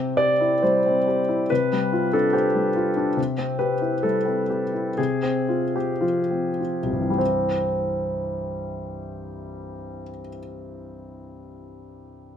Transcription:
0.00 1.45 C3 soft
0.00 0.32 C4 soft
0.17 0.54 G4 soft
0.17 0.63 D5 medium
0.41 0.76 E4 soft
0.62 0.98 G3 soft
0.62 1.49 C5 soft
0.86 1.20 C4 soft
1.07 1.41 G4 soft
1.29 1.50 E4 soft
1.50 3.14 C3 soft
1.50 2.13 B4 medium
1.72 2.05 G3 soft
1.93 2.26 F4 soft
2.13 2.47 D4 soft
2.13 2.34 A4 medium
2.33 2.67 C4 soft
2.33 3.17 G4 soft
2.55 2.88 G3 soft
2.76 3.09 F4 soft
2.96 3.17 D4 soft
3.17 4.94 C3 soft
3.38 3.73 C4 soft
3.59 3.95 G4 soft
3.59 4.03 B4 medium
3.82 4.17 E4 soft
4.03 4.40 G3 soft
4.03 4.97 A4 soft
4.25 4.63 C4 soft
4.49 4.88 G4 soft
4.74 4.98 E4 soft
4.98 7.16 C3 soft
4.98 5.75 G#4 soft
5.23 5.64 C4 soft
5.49 5.91 F4 soft
5.75 6.19 C4 soft
5.75 6.02 G4 soft
6.01 6.48 F3 soft
6.01 6.59 F4 soft
6.31 6.79 C4 soft
6.60 7.08 F4 soft
6.83 10.01 C2 soft
6.90 10.10 G2 soft
6.90 7.17 C4 soft
7.01 10.19 E3 soft
7.10 10.28 G3 soft
7.18 10.36 C4 soft

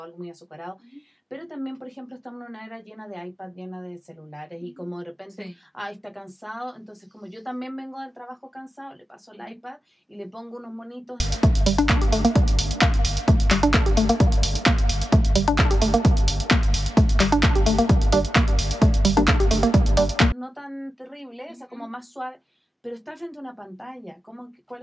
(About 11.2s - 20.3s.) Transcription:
11.20 11.32 G1 loud
11.20 open hi-hat loud
11.32 closed hi-hat medium
11.43 11.48 A3 medium
11.43 kick loud
11.43 closed hi-hat medium
11.55 11.66 G1 medium
11.55 closed hi-hat medium
11.66 11.78 G1 medium
11.66 11.71 G3 medium
11.66 open hi-hat loud
11.78 11.89 G1 medium
11.78 11.83 D4 loud
11.78 closed hi-hat medium
11.89 11.94 A#3 medium
11.89 kick loud
11.89 clap loud
11.89 closed hi-hat medium
12.01 12.12 G1 medium
12.01 12.06 G4 medium
12.01 closed hi-hat medium
12.12 12.24 G1 loud
12.12 12.20 A3 medium
12.12 open hi-hat loud
12.25 12.29 A#3 medium
12.25 closed hi-hat medium
12.35 12.40 G3 medium
12.35 kick loud
12.35 closed hi-hat medium
12.48 12.58 G1 medium
12.48 closed hi-hat medium
12.59 12.70 G1 loud
12.59 open hi-hat loud
12.71 closed hi-hat medium
12.82 12.87 A#3 loud
12.82 kick loud
12.82 clap loud
12.82 closed hi-hat medium
12.94 13.04 G1 medium
12.94 closed hi-hat medium
13.05 13.17 G1 medium
13.05 open hi-hat loud
13.17 closed hi-hat medium
13.28 13.33 A3 medium
13.28 kick loud
13.28 closed hi-hat medium
13.40 13.50 G1 medium
13.40 closed hi-hat medium
13.51 13.62 G1 loud
13.51 13.56 G3 medium
13.51 clap medium
13.51 open hi-hat loud
13.63 13.74 G1 medium
13.63 13.67 D4 loud
13.63 closed hi-hat medium
13.74 13.79 A#3 loud
13.74 kick loud
13.74 clap loud
13.74 closed hi-hat medium
13.86 13.96 G1 medium
13.86 13.91 G4 medium
13.86 closed hi-hat medium
13.97 14.09 G1 loud
13.97 14.04 A3 medium
13.97 open hi-hat loud
14.09 14.14 A#3 medium
14.09 closed hi-hat medium
14.20 14.25 G3 medium
14.20 kick loud
14.20 closed hi-hat medium
14.32 14.42 G1 medium
14.32 closed hi-hat medium
14.43 14.55 G1 loud
14.43 open hi-hat loud
14.55 closed hi-hat medium
14.66 14.71 A#3 loud
14.66 kick loud
14.66 clap loud
14.66 closed hi-hat medium
14.78 14.89 G1 medium
14.78 closed hi-hat medium
14.89 15.01 G1 loud
14.89 open hi-hat loud
15.01 closed hi-hat medium
15.12 15.17 A3 medium
15.12 kick loud
15.12 closed hi-hat medium
15.25 15.35 G1 medium
15.25 closed hi-hat medium
15.35 15.47 G1 loud
15.35 15.40 G3 medium
15.35 open hi-hat loud
15.48 15.58 G1 medium
15.48 15.52 D4 loud
15.48 closed hi-hat medium
15.59 15.64 A#3 medium
15.59 kick loud
15.59 clap loud
15.59 closed hi-hat medium
15.71 15.81 G1 medium
15.71 15.75 G4 medium
15.71 closed hi-hat medium
15.82 15.94 G1 loud
15.82 15.89 A3 medium
15.82 open hi-hat loud
15.94 15.98 A#3 medium
15.94 closed hi-hat medium
16.05 16.10 G3 medium
16.05 kick loud
16.05 closed hi-hat medium
16.17 16.27 G1 medium
16.17 closed hi-hat medium
16.28 16.40 G1 medium
16.28 open hi-hat loud
16.40 closed hi-hat medium
16.51 16.56 A#3 loud
16.51 kick loud
16.51 clap loud
16.51 closed hi-hat medium
16.63 16.73 G1 medium
16.63 closed hi-hat medium
16.74 16.86 G1 loud
16.74 open hi-hat loud
16.86 closed hi-hat medium
16.97 17.02 A3 medium
16.97 kick loud
16.97 closed hi-hat medium
17.09 17.19 G1 medium
17.09 closed hi-hat medium
17.20 17.32 G1 loud
17.20 17.25 G3 medium
17.20 clap medium
17.20 open hi-hat loud
17.32 17.43 G1 medium
17.32 17.37 D4 loud
17.32 closed hi-hat medium
17.43 17.48 A#3 medium
17.43 kick loud
17.43 clap loud
17.43 closed hi-hat medium
17.55 17.66 G1 medium
17.55 17.60 G4 medium
17.55 closed hi-hat medium
17.66 17.78 G1 loud
17.66 17.74 A3 medium
17.66 open hi-hat loud
17.78 17.83 A#3 medium
17.78 closed hi-hat medium
17.89 17.94 G3 medium
17.89 kick loud
17.89 closed hi-hat medium
18.01 18.12 G1 medium
18.01 closed hi-hat medium
18.12 18.24 G1 loud
18.12 18.19 G3 loud
18.12 18.19 A#3 medium
18.12 18.19 D4 loud
18.12 open hi-hat loud
18.25 closed hi-hat medium
18.35 18.40 A#3 loud
18.35 kick loud
18.35 clap loud
18.35 closed hi-hat medium
18.48 18.58 G1 medium
18.48 closed hi-hat medium
18.59 18.70 G1 medium
18.59 open hi-hat loud
18.71 closed hi-hat medium
18.82 18.87 A3 medium
18.82 kick loud
18.82 closed hi-hat medium
18.94 19.04 G1 medium
18.94 closed hi-hat medium
19.05 19.16 G1 loud
19.05 19.10 G3 medium
19.05 open hi-hat loud
19.17 19.28 G1 medium
19.17 19.23 G3 loud
19.17 19.23 A#3 medium
19.17 19.23 D4 loud
19.17 19.21 D4 loud
19.17 closed hi-hat medium
19.28 19.33 A#3 loud
19.28 kick loud
19.28 clap loud
19.28 closed hi-hat medium
19.40 19.50 G1 medium
19.40 19.44 G4 medium
19.40 closed hi-hat medium
19.51 19.63 G1 loud
19.51 19.58 A3 medium
19.51 open hi-hat loud
19.63 19.67 A#3 medium
19.63 closed hi-hat medium
19.74 19.79 G3 medium
19.74 kick loud
19.74 closed hi-hat medium
19.86 19.96 G1 medium
19.86 closed hi-hat medium
19.97 20.09 G1 loud
19.97 20.04 G3 medium
19.97 20.04 A#3 medium
19.97 20.04 D4 loud
19.97 open hi-hat loud
20.09 closed hi-hat medium
20.20 20.25 A#3 loud
20.20 kick loud
20.20 clap loud
20.20 closed hi-hat medium

